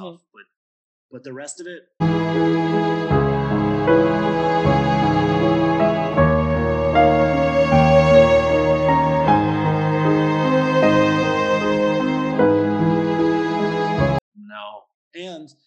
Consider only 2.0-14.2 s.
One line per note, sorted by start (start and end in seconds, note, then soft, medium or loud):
2.00 3.14 G#2 soft
2.00 3.07 E3 soft
2.00 3.15 E3 soft
2.00 2.73 G#3 soft
2.00 3.10 G#3 soft
2.00 2.35 E4 soft
2.00 6.18 E4 soft
2.00 3.08 G#4 soft
2.00 2.36 B4 soft
2.00 3.12 B4 soft
2.00 2.70 E5 medium
2.00 3.15 F#5 medium
2.35 2.70 E4 soft
2.35 2.70 B4 soft
2.73 3.12 G#3 soft
3.11 4.60 C#2 soft
3.11 6.13 E3 medium
3.11 6.13 G#3 soft
3.11 3.84 G#4 medium
3.11 6.14 G#4 soft
3.11 9.27 C#5 soft
3.51 4.11 G#2 soft
3.88 4.23 E4 soft
3.88 4.60 B4 medium
3.88 4.23 C#5 soft
4.26 4.88 G#3 soft
4.65 6.14 C#2 soft
4.65 5.41 C#5 medium
5.02 5.64 G#2 soft
5.41 5.75 E4 soft
5.41 5.76 C#5 soft
5.80 6.18 G#3 soft
5.80 6.15 E5 medium
6.17 7.68 D#2 medium
6.17 12.34 D#3 medium
6.17 9.28 A#3 soft
6.17 12.39 D#4 soft
6.17 6.90 C#5 medium
6.17 9.24 C#5 medium
6.55 7.18 A#2 soft
6.93 7.29 D#4 soft
6.93 7.29 A#4 soft
6.93 7.69 F5 medium
7.33 7.95 C#4 soft
7.72 9.24 D#2 soft
7.72 8.85 G5 medium
8.11 8.73 A#2 soft
8.50 8.85 D#4 soft
8.50 8.85 A#4 soft
8.88 9.28 C#4 soft
8.88 9.25 A#5 medium
9.27 10.78 G#2 medium
9.27 14.19 G#3 soft
9.27 12.38 C5 soft
9.27 12.35 C5 medium
9.27 10.78 G#5 medium
9.65 10.27 D#3 soft
10.05 10.40 D#4 soft
10.05 10.40 G#4 soft
10.44 11.06 C4 soft
10.82 12.35 G#2 soft
10.82 12.35 D#5 medium
11.23 11.84 D#3 soft
11.61 11.96 D#4 soft
11.61 11.96 G#4 soft
12.00 12.39 C4 soft
12.39 13.96 G#2 soft
12.39 14.19 E3 soft
12.39 14.19 E4 soft
12.39 14.19 G#4 soft
12.39 13.99 B4 soft
12.39 13.95 B4 medium
12.79 13.43 E3 soft
13.19 13.55 E4 soft
13.19 13.55 G#4 soft
13.59 14.00 G#3 soft
13.98 14.19 C#2 soft
13.98 14.19 G#4 soft
13.98 14.19 C#5 soft